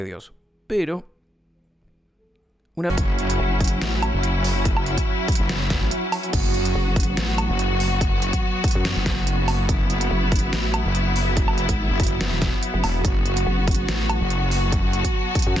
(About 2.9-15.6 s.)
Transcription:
Already playing: string section F#3 C#4, ambient pad F#4 F#5 B5
2.98 wobble bass F#1, string section E4, kick, closed hi-hat
3.19 closed hi-hat
3.30 closed hi-hat
3.40 wobble bass F#1
3.61 kick, closed hi-hat
3.64 closed hi-hat
3.68 closed hi-hat
3.82 wobble bass A1, snare, closed hi-hat
4.02 closed hi-hat, low woodblock
4.14 wobble bass F#1
4.23 closed hi-hat
4.44 open hi-hat
4.65 kick, closed hi-hat
4.77 low woodblock
4.86 closed hi-hat
4.98 kick, closed hi-hat
5.28 kick, closed hi-hat
5.32 closed hi-hat
5.35 closed hi-hat
5.40 wobble bass F#1
5.49 snare, closed hi-hat
5.70 kick, snare, closed hi-hat
5.81 wobble bass A1
5.91 closed hi-hat
6.12 open hi-hat, low woodblock
6.23 closed hi-hat
6.33 wobble bass F#1, string section B3 F#4, kick, closed hi-hat, crash
6.44 ambient pad C#6
6.54 closed hi-hat
6.65 closed hi-hat
6.75 wobble bass F#1
6.96 kick, closed hi-hat
7.00 closed hi-hat
7.03 closed hi-hat
7.17 wobble bass A1, snare, closed hi-hat
7.38 closed hi-hat, low woodblock
7.49 wobble bass F#1
7.59 closed hi-hat
7.80 open hi-hat
8.01 kick, closed hi-hat
8.22 closed hi-hat
8.33 kick, closed hi-hat
8.64 kick, closed hi-hat
8.68 closed hi-hat
8.71 closed hi-hat
8.75 wobble bass F#2
8.85 snare, closed hi-hat
8.96 wobble bass F#1
9.06 kick, snare, closed hi-hat
9.27 closed hi-hat
9.48 open hi-hat, low woodblock
9.69 wobble bass F#1, string section E4, kick, closed hi-hat
9.90 closed hi-hat
10.01 closed hi-hat
10.11 wobble bass F#1
10.32 kick, closed hi-hat
10.36 closed hi-hat
10.39 closed hi-hat
10.53 wobble bass A1, snare, closed hi-hat
10.74 closed hi-hat, low woodblock
10.85 wobble bass F#1
10.95 closed hi-hat
11.16 open hi-hat
11.37 kick, closed hi-hat
11.48 low woodblock
11.58 closed hi-hat
11.69 wobble bass G#1, kick, closed hi-hat
11.90 wobble bass F#1
12.00 kick, closed hi-hat
12.03 closed hi-hat
12.07 closed hi-hat
12.21 wobble bass F#1, snare, closed hi-hat
12.32 wobble bass E1
12.42 kick, snare, closed hi-hat
12.63 closed hi-hat
12.74 wobble bass F#1
12.84 wobble bass E1, open hi-hat, low woodblock
13.05 wobble bass F#1, string section F#4, kick, closed hi-hat
13.15 ambient pad A5
13.26 closed hi-hat
13.37 closed hi-hat
13.47 wobble bass F#1
13.68 kick, closed hi-hat
13.71 closed hi-hat
13.75 closed hi-hat
13.88 wobble bass A1, snare, closed hi-hat
14.09 closed hi-hat, low woodblock
14.21 wobble bass F#1
14.30 closed hi-hat
14.51 open hi-hat
14.72 kick, closed hi-hat
14.93 closed hi-hat
15.05 kick, closed hi-hat
15.35 kick, closed hi-hat
15.39 closed hi-hat
15.42 closed hi-hat
15.47 wobble bass F#2
15.56 snare, closed hi-hat

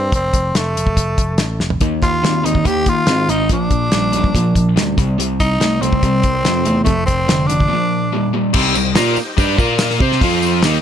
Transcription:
Already playing: picked electric bass G2, tenor saxophone C4
0.12 picked electric bass F1, tenor saxophone C4, kick, closed hi-hat
0.34 picked electric bass F1, kick, closed hi-hat
0.55 picked electric bass F1, tenor saxophone A3, snare, closed hi-hat
0.77 picked electric bass F1, closed hi-hat
0.87 kick
0.97 picked electric bass F1, kick, closed hi-hat
1.18 picked electric bass F1, kick, closed hi-hat
1.38 picked electric bass A1, snare, closed hi-hat
1.60 picked electric bass F1, snare
1.70 floor tom
1.81 picked electric bass D#2, distorted electric guitar D#3 A#3, kick, closed hi-hat
2.02 picked electric bass D#2, tenor saxophone F4, kick, closed hi-hat
2.23 picked electric bass D#2, distorted electric guitar D#3 C4, snare, closed hi-hat
2.44 picked electric bass D#2, distorted electric guitar D#3 C4, tenor saxophone D#4, closed hi-hat
2.55 kick
2.65 picked electric bass D#2, distorted electric guitar D#3 A#3, tenor saxophone G4, kick, closed hi-hat
2.86 picked electric bass D#2, tenor saxophone F4, kick, closed hi-hat
3.07 picked electric bass G#2, distorted electric guitar D#3 C4, snare, closed hi-hat
3.29 picked electric bass G#1, distorted electric guitar D#3 C4, tenor saxophone D#4, closed hi-hat
3.49 picked electric bass A#1, distorted electric guitar A#2 F3, tenor saxophone D4, kick, closed hi-hat
3.70 picked electric bass A#1, kick, closed hi-hat
3.92 picked electric bass A#1, distorted electric guitar A#2 G3, snare, closed hi-hat
4.12 picked electric bass A#1, distorted electric guitar A#2, overdriven electric guitar G3, closed hi-hat
4.17 distorted electric guitar G3
4.24 kick
4.34 picked electric bass A#1, distorted electric guitar A#2 F3, kick, closed hi-hat
4.55 picked electric bass A#1, kick, closed hi-hat
4.76 picked electric bass D2, distorted electric guitar A#2 G3, snare, closed hi-hat
4.97 picked electric bass C2, distorted electric guitar C3 G3, kick, closed hi-hat
5.19 picked electric bass C2, distorted electric guitar C3 G3, closed hi-hat
5.40 picked electric bass C2, tenor saxophone D#4, kick, closed hi-hat
5.61 picked electric bass C2, distorted electric guitar C3 A3, snare, closed hi-hat
5.81 picked electric bass C2, distorted electric guitar C3 A3, tenor saxophone C4, closed hi-hat
5.93 kick
6.03 picked electric bass C2, distorted electric guitar C3 G3, kick, closed hi-hat
6.23 picked electric bass C2, kick, closed hi-hat
6.45 picked electric bass F2, distorted electric guitar C3 A3, snare, closed hi-hat
6.65 picked electric bass E2, distorted electric guitar C3 A3, closed hi-hat
6.84 picked electric bass F1, distorted electric guitar F2 C3, tenor saxophone A3, kick, closed hi-hat
6.89 overdriven electric guitar F2
7.06 picked electric bass F1, tenor saxophone C4, kick, closed hi-hat
7.28 picked electric bass F1, distorted electric guitar F2 D3, snare, closed hi-hat
7.47 picked electric bass F1, distorted electric guitar F2 D3, tenor saxophone D4, closed hi-hat
7.60 kick
7.68 distorted electric guitar A#2 F3
7.73 overdriven electric guitar A#2
8.12 distorted electric guitar A#2 G3
8.33 distorted electric guitar A#2 G3
8.53 picked electric bass C2, distorted electric guitar C3 G3 C4, tonewheel organ D#4 G4 C5 D#5, kick, crash
8.75 picked electric bass C2, distorted electric guitar C3 G3, tambourine
8.95 picked electric bass A#2, distorted electric guitar A#3 F4 A#4, snare, open hi-hat, tambourine
9.16 muted distorted electric guitar stroke, muted picked electric bass stroke, muted overdriven electric guitar stroke, tambourine
9.37 picked electric bass G2, distorted electric guitar G3 D4 G4, kick, open hi-hat, tambourine
9.57 picked electric bass A#2, tonewheel organ A#3 F4 A#4 F5, distorted electric guitar A#3 F4 A#4, kick, tambourine
9.79 snare, open hi-hat, tambourine
9.90 snare
10.00 picked electric bass C3, distorted electric guitar C4 G4 C5, kick, tambourine
10.12 snare
10.19 picked electric bass F2, distorted electric guitar F3 C4 F4, tonewheel organ C4 F4 C5 F5, kick, open hi-hat
10.42 tambourine
10.62 picked electric bass D#2, distorted electric guitar D#3 A#3 D#4, tonewheel organ A#3 D#4 A#4 D#5, snare, open hi-hat, tambourine

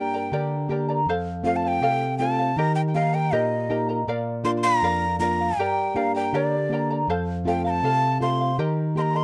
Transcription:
Already playing: nylon-string guitar G2 A#3 D4 G4, charango A#4 D5 G5 A#5, quena G5
0.14 charango A#4 D5 A#5
0.32 nylon-string guitar D3, charango G4 A#4 D5 G5 A#5
0.68 nylon-string guitar A#3 D4 G4, charango A#4 D5 G5 A#5
0.89 charango A#4 D5 A#5
1.06 nylon-string guitar F2, charango A4 C5
1.10 charango F5
1.43 nylon-string guitar A3 C4 F4, charango A4 C5, quena F5
1.48 charango F5
1.56 quena A5
1.63 charango C5 F5, quena A5
1.68 quena G5
1.81 nylon-string guitar C3, charango A4 C5 F5
2.18 nylon-string guitar A3 C4 F4, charango A4 C5 F5, quena A5
2.39 charango C5 F5
2.56 nylon-string guitar D#3, charango G4 A#4 D#5 G5 A#5, quena A#5
2.75 quena G5
2.94 nylon-string guitar A#3 D#4 G4, charango A#4 D#5 G5 A#5, quena F5
3.13 charango A#4 D#5 A#5, quena G5
3.32 nylon-string guitar A#2, charango G4 A#4 D#5 G5 A#5, quena D#5
3.70 nylon-string guitar A#3 D#4 G4, charango A#4 D#5 G5 A#5
3.89 charango A#4 D#5 A#5
4.07 nylon-string guitar A#2, charango A#4 D5 F5
4.44 nylon-string guitar A#3 D4 F4, charango A#4 D5 F5, quena C6
4.63 charango D5 F5, quena A#5
4.82 nylon-string guitar F2, charango A#4 D5 F5
5.19 nylon-string guitar A#3 D4 F4, charango A#4 D5 F5, quena A#5
5.41 charango D5 F5
5.57 nylon-string guitar G2, charango G4 A#4 D5 G5 A#5, quena G5
5.95 nylon-string guitar A#3 D4 G4, charango A#4 D5 G5 A#5, quena F5
6.15 charango A#4 D5 A#5, quena G5
6.33 nylon-string guitar D3, charango G4 A#4 D5 G5 A#5, quena D5
6.69 nylon-string guitar A#3 D4 G4, charango A#4 D5 G5
6.74 charango A#5
6.91 charango A#4 D5 A#5
7.08 nylon-string guitar F2, charango A4 C5 F5
7.44 nylon-string guitar A3 C4 F4, charango A4 C5 F5, quena G5
7.65 charango C5 F5, quena A#5
7.70 quena A5
7.83 nylon-string guitar C3, charango A4 C5 F5
8.19 nylon-string guitar A3 C4 F4, charango A4 C5 F5, quena C6
8.41 charango C5 F5
8.58 nylon-string guitar D#3, charango G4 A#4 D#5 G5 A#5
8.95 nylon-string guitar A#3 D#4 G4, charango A#4 D#5 G5 A#5, quena C6
9.02 quena A#5
9.15 charango A#4 D#5 A#5, quena C6

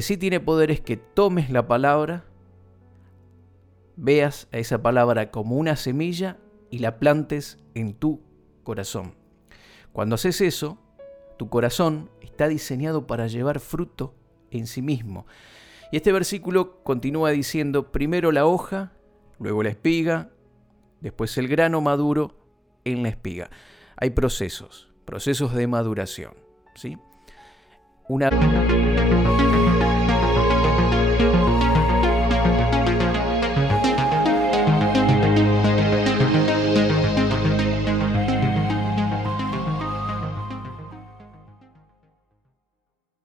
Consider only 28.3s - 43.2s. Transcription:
Already playing: synth drone A#1, string machine A#3 G#4 C#5
28.42 synth arpeggio sound D#3
28.56 synth arpeggio sound F3
28.69 synth arpeggio sound F4
28.97 synth arpeggio sound A#3
29.11 synth arpeggio sound F3
29.25 synth arpeggio sound A#2, flute C#6
29.39 synth arpeggio sound C#4
29.53 synth arpeggio sound D#3
29.67 synth arpeggio sound F3
29.81 synth arpeggio sound F4, flute G#5
30.09 synth arpeggio sound A#3, flute A#5
30.22 synth arpeggio sound F3
30.36 synth arpeggio sound A#2, flute C6
30.50 synth arpeggio sound C#4
30.64 synth arpeggio sound D#3
30.78 synth arpeggio sound F3
30.92 synth arpeggio sound F4
31.20 synth arpeggio sound A#3
31.34 synth arpeggio sound F3
31.41 flute C6
31.47 synth arpeggio sound A#2, flute A#5
31.61 synth arpeggio sound C#4
31.75 synth arpeggio sound D#3
31.89 synth arpeggio sound F3
32.03 synth arpeggio sound F4, flute F5
32.31 synth arpeggio sound A#3, flute F5
32.45 synth arpeggio sound F3
32.58 synth arpeggio sound A#2
32.72 synth arpeggio sound C#4
32.86 synth arpeggio sound F3
33.00 synth arpeggio sound F3
33.14 synth arpeggio sound G#3
33.42 synth arpeggio sound A#3
33.56 synth arpeggio sound C#3
33.70 synth drone G#1, synth arpeggio sound G#2, string machine G#3 D#4 C5, flute G#5
33.84 synth arpeggio sound C4
33.98 synth arpeggio sound C3
34.11 synth arpeggio sound D#3
34.25 synth arpeggio sound D#4, flute F5
34.53 synth arpeggio sound G#3, flute F#5
34.67 synth arpeggio sound D#3
34.81 synth arpeggio sound G#2, flute G#5
34.95 synth arpeggio sound C4
35.09 synth arpeggio sound C3
35.22 synth arpeggio sound D#3
35.36 synth arpeggio sound D#4
35.64 synth arpeggio sound G#3
35.78 synth arpeggio sound D#3
35.92 synth arpeggio sound G#2
36.06 synth arpeggio sound C4
36.20 synth arpeggio sound C3
36.34 synth arpeggio sound D#3
36.48 synth arpeggio sound D#4
36.76 synth arpeggio sound G#3
36.90 synth arpeggio sound D#3
37.03 synth arpeggio sound G#2
37.17 synth arpeggio sound C4
37.31 synth arpeggio sound C3
37.45 synth arpeggio sound D#3
37.59 synth arpeggio sound D#4
37.87 synth arpeggio sound G#3
38.01 synth arpeggio sound D#3
38.14 synth arpeggio sound G#2, string machine F3, flute F#5
38.28 synth arpeggio sound C4
38.42 synth arpeggio sound C3
38.56 synth arpeggio sound D#3
38.70 synth arpeggio sound D#4, flute G#5
38.98 synth arpeggio sound G#3
39.11 synth arpeggio sound D#3
39.25 synth arpeggio sound G#2, flute C6
39.39 synth arpeggio sound C4
39.53 synth arpeggio sound C3, flute C#6
39.67 synth arpeggio sound D#3
39.80 synth arpeggio sound D#4, flute D#6
40.09 synth arpeggio sound G#3
40.23 synth arpeggio sound D#3
40.36 synth arpeggio sound G#2, flute C6
40.50 synth arpeggio sound C4
40.65 synth arpeggio sound C3
40.79 synth arpeggio sound D#3
40.91 synth arpeggio sound D#4, flute F#5
41.20 synth arpeggio sound G#3
41.34 synth arpeggio sound D#3
41.47 synth arpeggio sound G#2, flute G#5
41.61 synth arpeggio sound C4
41.75 synth arpeggio sound D#3
41.89 synth arpeggio sound G#2
42.03 synth arpeggio sound D#3
42.31 synth arpeggio sound G#2
42.45 synth arpeggio sound C3

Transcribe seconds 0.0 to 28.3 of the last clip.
sí tiene poder es que tomes la palabra veas a esa palabra como una semilla y la plantes en tu corazón. Cuando haces eso, tu corazón está diseñado para llevar fruto en sí mismo. Y este versículo continúa diciendo, primero la hoja, luego la espiga, después el grano maduro en la espiga. Hay procesos, procesos de maduración. ¿sí? Una